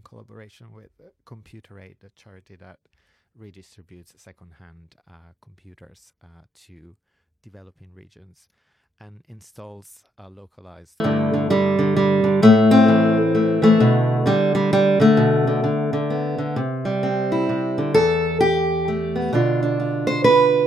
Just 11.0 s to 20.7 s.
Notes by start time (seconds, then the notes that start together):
Already playing: A3
11.04 G2 D3
11.34 D3
11.50 D3 G3
11.79 D3
11.96 G3
12.24 D3
12.42 A2 A3
12.71 C4
12.88 E3
13.35 A3
13.62 E3 A3
13.80 B2 D3
14.26 D3 G3
14.55 G3
14.73 G3
15.00 D3 A3
15.17 B2
15.47 D3
15.64 D3
15.93 D3
16.10 B3
16.38 D3
16.56 C3
16.85 G3
17.03 C4
17.32 E4
17.49 C3
17.78 D3
17.94 E2 A4
18.41 G4
18.88 A3
19.16 B3
19.33 B2 D3 D4 F4
19.63 D4
19.80 F4
20.07 C5
20.24 B4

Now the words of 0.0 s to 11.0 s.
collaboration with Computer Aid, the charity that redistributes second-hand uh, computers uh, to developing regions and installs a localized